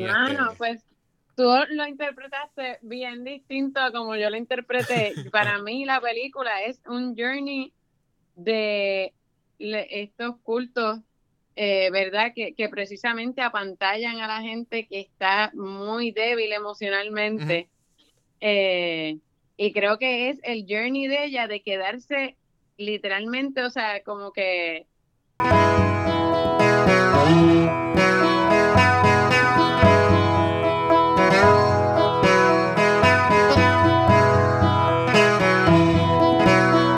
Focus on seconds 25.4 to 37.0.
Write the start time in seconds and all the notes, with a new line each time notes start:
Already playing: E2 B2 E3
25.44 B3
25.51 G#3, tabla na, tabla ge
25.78 tabla ge
25.98 E2
26.05 E4, tabla tin, tabla ge
26.32 E4, tabla na
26.45 tabla ke
26.59 B2 G#3, tabla na
26.86 F#3, tabla ke
27.13 E3, tabla na, tabla ge
27.21 E3
27.40 tabla ge
27.67 tabla na
27.82 E3
27.95 F#3, tabla ke
28.21 E4, tabla tin
28.43 E2
28.48 G#3, tabla na
28.75 B3, tabla na, tabla ge
29.02 B2 G#3, tabla ge
29.29 B3, tabla te
29.43 tabla te
29.56 E4, tabla ke
29.64 E3
29.69 tabla te
29.77 B3
29.82 G#3, tabla na, tabla ge
30.09 E4, tabla ge
30.24 E3
30.36 tabla tin, tabla ge
30.63 E4, tabla na
30.85 E2
30.90 E4, tabla na
31.16 F#3, tabla ke
31.30 G#3
31.43 B2, tabla na, tabla ge
31.69 tabla ge
31.96 E4, tabla na
32.06 E3
32.23 F#3 E4, tabla ke
32.49 tabla tin
32.66 E3
32.76 G#3, tabla na
33.02 B3, tabla na, tabla ge
33.24 E2
33.29 G#3, tabla te
33.49 C#4
33.56 B3 E4, tabla na, tabla ge
33.82 B2 E4, tabla ge
34.08 B2 G#3, tabla na, tabla ge
34.34 tabla ge
34.61 E4, tabla tin, tabla ge
34.68 E3
34.88 tabla na
35.07 B3
35.14 G#3, tabla na
35.28 E3
35.40 F#3, tabla ke
35.67 E3, tabla na, tabla ge
35.87 E2
35.94 E4, tabla ge
36.20 E4, tabla te
36.32 tabla te
36.39 G#3
36.45 B2 F#3, tabla ke
36.59 tabla te
36.72 E4, tabla tin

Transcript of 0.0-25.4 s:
Bueno, este, pues tú lo interpretaste bien distinto a como yo lo interpreté. Para mí la película es un journey de estos cultos, eh, ¿verdad? Que, que precisamente apantallan a la gente que está muy débil emocionalmente. Eh, y creo que es el journey de ella de quedarse literalmente, o sea, como que